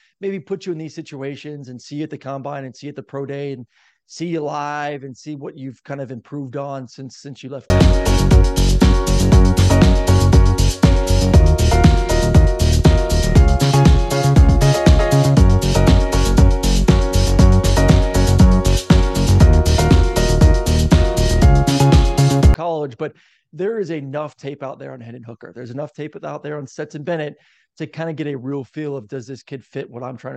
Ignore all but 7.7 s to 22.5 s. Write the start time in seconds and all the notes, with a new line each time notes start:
Already playing: F#4 A#4 D#5
7.70 C#4
7.81 F#2, kick, snare, closed hi-hat, cabasa
7.93 closed hi-hat
8.05 F#1 C#4 F#4 A#4 C#5, open hi-hat, cabasa
8.18 F#1, closed hi-hat, cabasa
8.31 F#2 C#4 F#4 A#4 C#5, kick, closed hi-hat, cabasa
8.44 closed hi-hat
8.56 F#1, open hi-hat, cabasa
8.68 closed hi-hat, cabasa
8.81 F#2 C#4 F#4 A#4 C#5, kick, snare, closed hi-hat, cabasa
8.94 closed hi-hat
9.07 F#1, open hi-hat, cabasa
9.19 F#1, closed hi-hat, cabasa
9.32 F#2 C#4 F#4 A#4 C#5, kick, closed hi-hat, cabasa
9.45 closed hi-hat
9.57 F#1, snare, open hi-hat, cabasa
9.70 F#1 C#4 F#4 A#4 D#5, closed hi-hat, cabasa
9.82 F#2, kick, snare, closed hi-hat, cabasa
9.95 closed hi-hat
10.07 F#1 C#4 F#4 A#4 C#5, open hi-hat, cabasa
10.20 F#1, closed hi-hat, cabasa
10.33 F#2 C#4 F#4 A#4 C#5, kick, closed hi-hat, cabasa
10.45 closed hi-hat
10.58 F#1, open hi-hat, cabasa
10.70 closed hi-hat, cabasa
10.83 F#2 C#4 F#4 A#4 C#5, kick, snare, closed hi-hat, cabasa
10.96 closed hi-hat
11.07 F#1, open hi-hat, cabasa
11.21 F#1, closed hi-hat, cabasa
11.33 D#2 F4 F#4 A#4 D#5, kick, closed hi-hat, cabasa
11.46 closed hi-hat
11.59 D#1, open hi-hat, cabasa
11.71 D#1 F4 F#4 A#4 F5, closed hi-hat, cabasa
11.84 D#2, kick, snare, closed hi-hat, cabasa
11.97 closed hi-hat
12.09 D#1 F4 F#4 A#4 D#5, open hi-hat, cabasa
12.21 D#1, closed hi-hat, cabasa
12.34 D#2 F4 F#4 A#4 D#5, kick, closed hi-hat, cabasa
12.47 closed hi-hat
12.60 D#1, open hi-hat, cabasa
12.72 closed hi-hat, cabasa
12.84 D#2 F4 F#4 A#4 D#5, kick, snare, closed hi-hat, cabasa
12.97 closed hi-hat
13.10 D#1, open hi-hat, cabasa
13.23 D#1, closed hi-hat, cabasa
13.35 C#2 F4 G#4 C#5 F5, kick, closed hi-hat, cabasa
13.48 closed hi-hat
13.60 C#3, snare, open hi-hat, cabasa
13.73 C#3 F4 G#4 C#5 G#5, closed hi-hat, cabasa
13.85 C#2, kick, snare, closed hi-hat, cabasa
13.99 closed hi-hat
14.11 C#3 F4 G#4 C#5 F5, open hi-hat, cabasa
14.23 C#3, closed hi-hat, cabasa
14.36 C#2 F4 G#4 C#5 F5, kick, closed hi-hat, cabasa
14.49 kick, closed hi-hat
14.61 C#3 F4 G#4 C#5 D#5, open hi-hat, cabasa
14.74 F4 G#4 C#5 D#5, closed hi-hat, cabasa
14.86 C#2, kick, snare, closed hi-hat, cabasa
14.99 F4 G#4 C#5 D#5, closed hi-hat
15.11 C#3, open hi-hat, cabasa
15.24 C#3, closed hi-hat, cabasa
15.37 F#2 C#4 F#4 A#4 C#5, kick, closed hi-hat, cabasa
15.50 closed hi-hat
15.62 F#1, open hi-hat, cabasa
15.74 F#1 C#4 F#4 A#4 D#5, closed hi-hat, cabasa
15.87 F#2, kick, snare, closed hi-hat, cabasa
16.00 closed hi-hat
16.12 F#1 C#4 F#4 A#4 C#5, open hi-hat, cabasa
16.25 F#1, closed hi-hat, cabasa
16.37 F#2 C#4 F#4 A#4 C#5, kick, closed hi-hat, cabasa
16.51 closed hi-hat
16.63 F#1, open hi-hat, cabasa
16.75 closed hi-hat, cabasa
16.88 F#2 C#4 F#4 A#4 C#5, kick, snare, closed hi-hat, cabasa
17.01 closed hi-hat
17.13 F#1, open hi-hat, cabasa
17.26 F#1, closed hi-hat, cabasa
17.39 F#2 C#4 F#4 A#4 C#5, kick, closed hi-hat, cabasa
17.52 closed hi-hat
17.63 F#1, snare, open hi-hat, cabasa
17.76 F#1 C#4 F#4 A#4 D#5, closed hi-hat, cabasa
17.89 F#2, kick, snare, closed hi-hat, cabasa
18.02 closed hi-hat
18.14 F#1 C#4 F#4 A#4 C#5, open hi-hat, cabasa
18.27 F#1, closed hi-hat, cabasa
18.39 F#2 C#4 F#4 A#4 C#5, kick, closed hi-hat, cabasa
18.51 closed hi-hat
18.65 F#1, open hi-hat, cabasa
18.77 closed hi-hat, cabasa
18.90 F#2 C#4 F#4 A#4 C#5, kick, snare, closed hi-hat, cabasa
19.02 closed hi-hat
19.15 F#1, open hi-hat, cabasa
19.27 F#1, closed hi-hat, cabasa
19.40 D#2 F4 F#4 A#4 D#5, kick, closed hi-hat, cabasa
19.53 closed hi-hat
19.65 D#1, open hi-hat, cabasa
19.78 D#1 F4 F#4 A#4 F5, closed hi-hat, cabasa
19.91 D#2, kick, snare, closed hi-hat, cabasa
20.03 closed hi-hat
20.16 D#1 F4 F#4 A#4 D#5, open hi-hat, cabasa
20.28 D#1, closed hi-hat, cabasa
20.41 D#2 F4 F#4 A#4 D#5, kick, closed hi-hat, cabasa
20.54 closed hi-hat
20.66 D#1, open hi-hat, cabasa
20.79 closed hi-hat, cabasa
20.91 D#2 F4 F#4 A#4 D#5, kick, snare, closed hi-hat, cabasa
21.05 closed hi-hat
21.17 D#1, open hi-hat, cabasa
21.29 D#1, closed hi-hat, cabasa
21.42 C#2 F4 G#4 C#5 F5, kick, closed hi-hat, cabasa
21.55 closed hi-hat
21.67 C#3, snare, open hi-hat, cabasa
21.80 C#3 F4 G#4 C#5 G#5, closed hi-hat, cabasa
21.92 C#2, kick, snare, closed hi-hat, cabasa
22.05 closed hi-hat
22.18 C#3 F4 G#4 C#5 F5, open hi-hat, cabasa
22.30 C#3, closed hi-hat, cabasa
22.43 C#2 F4 G#4 C#5 F5, kick, closed hi-hat, cabasa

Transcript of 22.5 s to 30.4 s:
college. But there is enough tape out there on Hendon Hooker. There's enough tape out there on Stetson Bennett to kind of get a real feel of does this kid fit what I'm trying